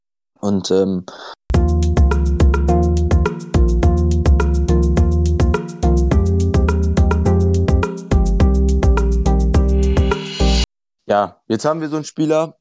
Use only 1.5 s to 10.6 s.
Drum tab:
HH |--x---x---x---x-|--x---x---x---x-|--x---x---x---x-|--x---x---x---x-|
SH |xxxxxxxxxxxxxxxx|xxxxxxxxxxxxxxxx|xxxxxxxxxxxxxxxx|xxxxxxxxxxxxxxxx|
SD |----r--r----r---|----r-------r---|----r--r----r---|----r-------r---|
BD |o--o--o----o--o-|o--o----o--o----|o--o--o----o--o-|o--o----o--o----|